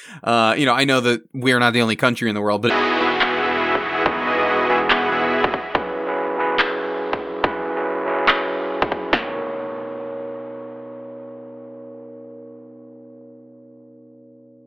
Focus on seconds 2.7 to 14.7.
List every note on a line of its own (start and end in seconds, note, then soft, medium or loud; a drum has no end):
2.70 2.98 E1 loud
2.70 2.98 E3 medium
2.70 2.98 B3 medium
2.70 2.99 B3 medium
2.70 4.06 D#4 medium
2.70 2.98 E4 medium
2.70 2.98 F#4 medium
2.70 3.01 F#4 medium
2.70 2.98 G#4 medium
2.70 3.02 G#4 medium
2.70 2.98 D#5 medium
2.70 downlifter medium
2.98 3.19 E1 loud
2.98 4.03 E3 medium
2.98 4.03 B3 medium
2.98 3.10 B3 medium
2.98 3.10 E4 medium
2.98 3.10 F#4 medium
2.98 4.04 F#4 medium
2.98 3.10 G#4 medium
2.98 4.05 G#4 medium
2.98 3.10 E5 loud
3.21 3.41 E1 loud
3.21 3.41 B3 loud
3.21 3.41 E4 medium
3.21 3.41 F#4 medium
3.21 3.41 G#4 medium
3.21 3.41 F#5 loud
3.21 clap loud
3.43 4.04 E1 medium
3.43 4.04 B3 medium
3.43 4.04 E4 medium
3.43 4.04 F#4 medium
3.43 4.04 G#4 medium
3.43 4.04 E5 medium
3.75 kick medium
4.05 4.67 E1 loud
4.05 4.35 E3 medium
4.05 4.36 B3 medium
4.05 4.67 B3 medium
4.05 4.36 D#4 medium
4.05 4.67 E4 medium
4.05 4.67 F#4 medium
4.05 4.36 F#4 medium
4.05 4.67 G#4 medium
4.05 4.36 G#4 medium
4.05 4.67 D#5 medium
4.05 kick loud
4.37 4.66 E3 medium
4.37 4.67 B3 medium
4.37 4.67 D#4 medium
4.37 4.67 F#4 medium
4.37 4.67 G#4 medium
4.67 4.88 E1 loud
4.67 5.52 E3 medium
4.67 5.52 B3 medium
4.67 4.79 B3 medium
4.67 4.79 E4 medium
4.67 4.79 F#4 medium
4.67 5.53 F#4 medium
4.67 4.79 G#4 medium
4.67 5.54 G#4 loud
4.67 4.79 E5 loud
4.90 5.10 E1 loud
4.90 5.10 B3 medium
4.90 5.10 E4 medium
4.90 5.10 F#4 medium
4.90 5.10 G#4 medium
4.90 5.10 F#5 loud
4.90 clap loud
5.12 5.51 E1 medium
5.12 5.53 B3 medium
5.12 5.53 E4 medium
5.12 5.53 F#4 medium
5.12 5.53 G#4 medium
5.12 5.53 E5 medium
5.44 kick loud
5.54 kick medium
5.74 6.04 F#3 medium
5.74 6.05 C#4 medium
5.74 6.05 E4 medium
5.74 6.05 G#4 medium
5.74 6.05 B4 medium
5.74 kick loud
6.07 6.35 F#3 medium
6.07 6.36 C#4 medium
6.07 6.36 E4 medium
6.07 6.36 G#4 medium
6.07 6.37 B4 medium
6.36 7.41 F#3 medium
6.36 7.41 C#4 medium
6.36 7.42 E4 medium
6.36 7.42 G#4 medium
6.40 7.43 B4 medium
6.59 clap loud
7.13 kick medium
7.43 7.73 F#3 medium
7.43 7.74 C#4 medium
7.43 7.74 E4 medium
7.43 7.74 G#4 medium
7.43 7.74 B4 loud
7.43 kick loud
7.76 8.04 F#3 medium
7.76 8.05 C#4 medium
7.76 8.05 E4 medium
7.76 8.05 G#4 medium
7.76 8.06 B4 medium
8.05 9.10 F#3 medium
8.05 9.10 C#4 medium
8.05 9.11 E4 medium
8.05 9.11 G#4 medium
8.05 9.12 B4 medium
8.28 clap medium
8.82 kick loud
8.92 kick medium
9.10 13.70 B2 medium
9.10 13.72 B3 medium
9.10 13.73 D#4 medium
9.10 kick loud
9.10 snare medium
9.10 impact medium
9.14 13.75 A#4 medium
9.14 13.76 C#5 medium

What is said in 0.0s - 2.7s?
uh, you know I know that we're not the only country in the world, but